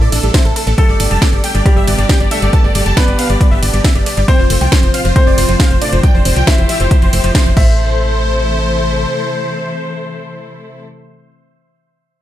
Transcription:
Already playing: C3 E3 A3 D4 E4 A4 E5
0.01 A2 A3 D5
0.12 A1 D4 A4, open hi-hat, ride
0.23 A1 G3 A4, closed hi-hat
0.34 E4 C5, kick, snare, closed hi-hat
0.45 A1 A4, closed hi-hat
0.56 A4, open hi-hat, ride
0.67 A1 A3 A4, closed hi-hat
0.78 B2 D3 G3 A3 G4 A4 A5, kick, closed hi-hat
0.89 G1 G3 D5
1.00 G1 D4 D5, open hi-hat, ride
1.11 F1 G3 A5, closed hi-hat
1.22 B3 D5, kick, snare, closed hi-hat
1.33 G1 G3 D5, closed hi-hat
1.43 G3 G5, open hi-hat, ride
1.55 G1 G3 D5, closed hi-hat
1.66 G3 D4 G4 D5, kick, closed hi-hat
1.76 G1 G3 E5
1.87 G1 B3 D5, open hi-hat, ride
1.98 G1 G3 D5, closed hi-hat
2.09 G3 G5, kick, snare, closed hi-hat
2.20 G1 G3 D5, closed hi-hat
2.31 A3 D4 A4 E5, open hi-hat, ride
2.42 G1 G3 D5, closed hi-hat
2.53 B3 A5, kick, closed hi-hat
2.64 G1 G3 D5
2.75 G1 G3 D5, open hi-hat, ride
2.86 F1 G3 A5, closed hi-hat
2.97 B3 D4 B4 D5, kick, snare, closed hi-hat
3.08 G1 G3 D5, closed hi-hat
3.19 B3 F5, open hi-hat, ride
3.30 G1 G3 D5, closed hi-hat
3.41 G3 D5, kick, closed hi-hat
3.51 G1 G3 E5
3.62 G1 D4 D5, open hi-hat, ride
3.73 G1 G3 D5, closed hi-hat
3.84 B3 E5, kick, snare, closed hi-hat
3.95 G1 G3 D5, closed hi-hat
4.06 G3 D5, open hi-hat, ride
4.17 G1 G3 D5, closed hi-hat
4.28 A2 C3 F3 C4 F4 C5 G5, kick, closed hi-hat
4.39 F1 F3 C5
4.50 F1 A3 C5, open hi-hat, ride
4.61 C2 F3 G5, closed hi-hat
4.72 F3 C5, kick, snare, closed hi-hat
4.83 F1 F3 C5, closed hi-hat
4.94 C4 F5, open hi-hat, ride
5.05 F1 F3 C5, closed hi-hat
5.16 A3 C4 C5, kick, closed hi-hat
5.27 F1 F3 D5
5.38 F1 F3 C5, open hi-hat, ride
5.49 F1 F3 C5, closed hi-hat
5.60 C4 F5, kick, snare, closed hi-hat
5.71 F1 F3 C5, closed hi-hat
5.82 A3 D4 D5, open hi-hat, ride
5.93 F1 F3 C5, closed hi-hat
6.03 F3 G4 G5, kick, closed hi-hat
6.15 F1 F3 C5
6.25 F1 C4 C5, open hi-hat, ride
6.36 C2 F3 G5, closed hi-hat
6.47 A3 E4 C5 E5, kick, snare, closed hi-hat
6.58 F1 F3 C5, closed hi-hat
6.69 F3 E5, open hi-hat, ride
6.80 F1 F3 C5, closed hi-hat
6.91 C4 C5, kick, closed hi-hat
7.02 F1 F3 C5, closed hi-hat
7.13 F1 A3 C5, open hi-hat, ride
7.24 F1 F3 C5, closed hi-hat
7.35 F3 C5, kick, snare, closed hi-hat
7.46 F1 F3 C5, closed hi-hat
7.57 A1 C3 E3 A3 E4 A4 C5 E5, kick, crash

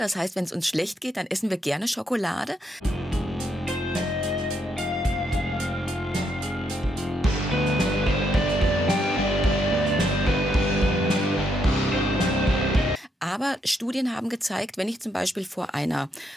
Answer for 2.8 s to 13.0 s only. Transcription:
2.84 F1 F2, kick, closed hi-hat
3.12 G#3, kick, closed hi-hat
3.40 C4, closed hi-hat
3.68 F4 C5, closed hi-hat
3.95 C4 D#5, snare, closed hi-hat
4.23 G#3, closed hi-hat
4.37 snare
4.50 C4, closed hi-hat
4.78 F3 F5, closed hi-hat
5.05 F1 F2, kick, closed hi-hat
5.32 G#3, kick, closed hi-hat
5.60 C4, closed hi-hat
5.88 F4, closed hi-hat
6.14 C4, snare, closed hi-hat
6.42 G#3, closed hi-hat
6.69 C4, closed hi-hat
6.83 kick
6.97 F3, closed hi-hat
7.24 G1 G2 D3 G3, kick, crash
7.51 D2 B3 B4, ride
7.65 snare
7.79 G1 G2 D3 G3 D4, snare, ride
8.06 G1 G2 D3 G3 B3 C5, kick, ride
8.34 G1 G2 D3 G3 D5, kick, ride
8.48 snare
8.61 F2 B3 D5, kick, ride
8.88 G2 D3 G3 G4 G5, snare, ride
9.16 G1 G2 D3 G3 D4 D5, ride
9.43 G1 G2 D3 G3 D5, kick, ride
9.71 D2 B3, ride
9.85 snare
9.98 G1 G2 D3 G3 D4 C5, snare, ride
10.26 G1 G2 D3 G3 B3 B4, kick, ride
10.54 G1 G2 D3 G3, kick, ride
10.82 F2 B3, kick, ride
11.09 G2 D3 G3 G4, snare, ride
11.36 G1 G2 D3 G3 D4, ride
11.64 C1 C2 G2 C3, kick, crash
11.92 G1 C3 C5, ride
12.19 C1 C2 G2 C3 G3, snare, ride
12.47 C1 C2 G2 C3, kick, ride
12.74 C1 C2 G2 C3 D#5, kick, ride

